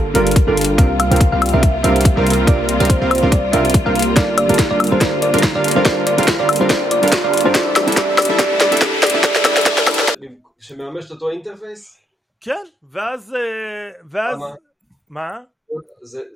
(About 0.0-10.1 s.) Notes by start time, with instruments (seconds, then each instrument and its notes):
Already playing: 808-style bass G1, string section D3 G3 A#3 F4, synth pluck A4
0.14 808-style bass G1, grand piano G3 D4 F4 A4 A#4, supersaw synth G3 D4 F4 A#4 F5, synth pluck A#4, closed hi-hat
0.27 closed hi-hat
0.31 closed hi-hat
0.36 kick, closed hi-hat
0.47 808-style bass G1, grand piano G3 D4 F4 A4 A#4, supersaw synth G3 D4 F4 A#4 F5, synth pluck A4
0.57 closed hi-hat
0.61 closed hi-hat
0.65 closed hi-hat
0.77 808-style bass C2, grand piano C3 C4 D4 F4 A#4, string section C3 A#3, supersaw synth G3 C4 F4 A#4 F5, synth pluck F5, kick, closed hi-hat
0.99 synth pluck F5, closed hi-hat, high woodblock
1.10 808-style bass C2, grand piano C3 C4 D4 F4 A#4, supersaw synth G3 C4 F4 A#4 F5, closed hi-hat
1.16 closed hi-hat
1.21 kick, closed hi-hat
1.32 808-style bass C2, supersaw synth G3 C4 F4 A#4 F5, synth pluck F5
1.42 closed hi-hat, high woodblock
1.46 closed hi-hat
1.49 grand piano C3, closed hi-hat
1.53 808-style bass C2, supersaw synth G3 C4 F4 A#4 F5, grand piano C4 D4 F4 A#4, synth pluck E5
1.63 kick, closed hi-hat
1.83 808-style bass C2, grand piano C3 C4 D4 F4 A#4, supersaw synth G3 C4 F4 A#4 F5, synth pluck E5, closed hi-hat
1.96 closed hi-hat
2.01 closed hi-hat
2.05 kick, closed hi-hat
2.16 808-style bass C2, grand piano C3 C4 D4 F4 A#4, supersaw synth G3 C4 F4 A#4 F5
2.27 closed hi-hat
2.30 closed hi-hat
2.34 closed hi-hat
2.46 808-style bass C2, grand piano C3 C4 D4 F4 A#4, supersaw synth G3 C4 F4 A#4 F5, synth pluck D5, kick, closed hi-hat
2.69 closed hi-hat
2.79 808-style bass C2, grand piano C3 C4 D4 F4 A#4, supersaw synth G3 C4 F4 A#4 F5, closed hi-hat
2.85 closed hi-hat
2.90 synth pluck C5, kick, closed hi-hat
3.02 808-style bass C2, supersaw synth G3 C4 F4 A#4 F5
3.11 synth pluck C5, closed hi-hat, high woodblock
3.15 closed hi-hat
3.18 grand piano C3, closed hi-hat
3.22 808-style bass C2, supersaw synth G3 C4 F4 A#4 F5, grand piano C4 D4 F4 A#4
3.32 synth pluck D5, kick, closed hi-hat
3.52 808-style bass C2, grand piano C3 C4 D4 F4 A#4, supersaw synth G3 C4 F4 A#4 F5, synth pluck E5, closed hi-hat
3.65 closed hi-hat
3.70 closed hi-hat
3.74 kick, closed hi-hat
3.85 808-style bass C2, grand piano C3 C4 D4 F4 A#4, supersaw synth G3 C4 F4 A#4 F5, synth pluck F5
3.95 closed hi-hat
3.99 closed hi-hat
4.02 closed hi-hat
4.15 808-style bass G1, string section D3, grand piano G3 D4 F4 A4 A#4, supersaw synth G3 D4 F4 A#4 F5, synth pluck D5, kick, snare, closed hi-hat, riser
4.38 synth pluck D5, closed hi-hat, high woodblock
4.48 808-style bass G1, grand piano G3 D4 F4 A4 A#4, supersaw synth G3 D4 F4 A#4 F5, closed hi-hat
4.54 closed hi-hat
4.59 kick, snare, closed hi-hat
4.70 808-style bass G1, supersaw synth G3 D4 F4 A#4 F5, synth pluck D5
4.80 closed hi-hat, high woodblock
4.84 closed hi-hat
4.87 grand piano G3 D4, closed hi-hat
4.91 808-style bass G1, supersaw synth G3 D4 F4 A#4 F5, grand piano F4 A4 A#4, synth pluck C5
5.00 808-style bass G1, grand piano G3 F4 A#4, supersaw synth G3 D4, synth pluck D5, kick, snare, closed hi-hat
5.22 synth pluck D5, closed hi-hat
5.33 808-style bass G1, grand piano G3 D4 F4 A4 A#4, supersaw synth G3 D4 F4 A#4 F5, closed hi-hat
5.38 closed hi-hat
5.43 kick, snare, closed hi-hat
5.55 808-style bass G1, supersaw synth G3 D4 F4 A#4 F5, synth pluck D5
5.64 closed hi-hat
5.68 closed hi-hat
5.71 grand piano G3, closed hi-hat
5.76 808-style bass G1, supersaw synth G3 D4 F4 A#4 F5, grand piano D4 F4 A4 A#4, synth pluck C5
5.85 808-style bass G1, grand piano G3 D4 F4 A4 A#4, supersaw synth D4 F4 F5, synth pluck D5, kick, snare, closed hi-hat
6.07 synth pluck D5, closed hi-hat
6.17 808-style bass G1, grand piano G3 D4 F4 A4 A#4, supersaw synth G3 D4 F4 A#4 F5, closed hi-hat
6.23 closed hi-hat
6.28 kick, snare, closed hi-hat
6.39 808-style bass G1, supersaw synth G3 D4 F4 A#4 F5, synth pluck D5
6.49 closed hi-hat, high woodblock
6.53 closed hi-hat
6.56 grand piano G3, closed hi-hat
6.60 808-style bass G1, supersaw synth G3 D4 F4 A#4 F5, grand piano D4 F4 A4 A#4, synth pluck C5
6.69 808-style bass G1, grand piano G3 D4 F4, supersaw synth G3 D4 F4 A#4 F5, synth pluck D5, kick, snare, closed hi-hat
6.91 synth pluck D5, closed hi-hat
7.02 808-style bass G1, grand piano G3 D4 F4 A4 A#4, supersaw synth G3 D4 F4 A#4 F5, closed hi-hat
7.08 closed hi-hat
7.12 kick, snare, closed hi-hat
7.24 808-style bass G1, supersaw synth G3 D4 F4 A#4 F5, synth pluck D5
7.34 closed hi-hat
7.37 closed hi-hat
7.41 grand piano G3, closed hi-hat
7.45 808-style bass G2, supersaw synth G3 D4 F4 A#4 F5, grand piano D4 F4 A4 A#4, synth pluck C5
7.54 808-style bass A1, string section C3 G3 A3 E4, grand piano G3 D4 E4 A4, supersaw synth G3 E4 A4, synth pluck D5, kick, snare, closed hi-hat
7.76 synth pluck D5, snare, closed hi-hat, high woodblock
7.86 808-style bass A1, grand piano G3 D4 E4 A4, supersaw synth G3 D4 E4 A4 E5, closed hi-hat
7.92 grand piano G3 D4, closed hi-hat
7.97 808-style bass A1, supersaw synth G3 E4 A4 E5, grand piano E4 A4, synth pluck D5, kick, snare, closed hi-hat
8.18 synth pluck D5, snare, closed hi-hat, high woodblock
8.22 closed hi-hat
8.25 grand piano G3 D4, closed hi-hat
8.29 808-style bass A1, supersaw synth G3 D4 E4 A4 E5, grand piano E4 A4
8.38 808-style bass A1, grand piano G3 D4 E4 A4, synth pluck D5, kick, snare, closed hi-hat
8.60 synth pluck D5, snare, closed hi-hat
8.71 808-style bass A1, grand piano G3 D4 E4 A4, supersaw synth G3 D4 E4 A4 E5, closed hi-hat
8.77 grand piano G3, closed hi-hat
8.81 808-style bass A1, grand piano D4 E4 A4, synth pluck D5, kick, snare, closed hi-hat
9.03 synth pluck D5, snare, closed hi-hat
9.07 closed hi-hat
9.10 grand piano G3, closed hi-hat
9.14 808-style bass A1, supersaw synth G3 D4 E4 A4 E5, grand piano D4 E4 A4
9.23 808-style bass A1, grand piano G3 D4 E4 A4, supersaw synth G3 D4 E4 A4 E5, synth pluck D5, kick, snare, closed hi-hat
9.35 snare
9.44 808-style bass A1, grand piano G3 D4 E4 A4, supersaw synth G3 D4 E4 A4 E5, synth pluck D5, snare, closed hi-hat, high woodblock
9.57 snare, closed hi-hat
9.61 grand piano G3, closed hi-hat
9.65 808-style bass A1, supersaw synth G3 E4, grand piano D4 E4 A4, synth pluck D5, kick, snare, closed hi-hat
9.78 snare
9.86 808-style bass A1, grand piano G3 D4 E4 A4, supersaw synth G3 D4 E4 A4 E5, synth pluck D5, snare, closed hi-hat, high woodblock
9.91 closed hi-hat
9.94 closed hi-hat
9.99 snare
10.07 808-style bass A1, grand piano G3 D4 E4 A4, supersaw synth D4, synth pluck D5, kick, snare, closed hi-hat, swell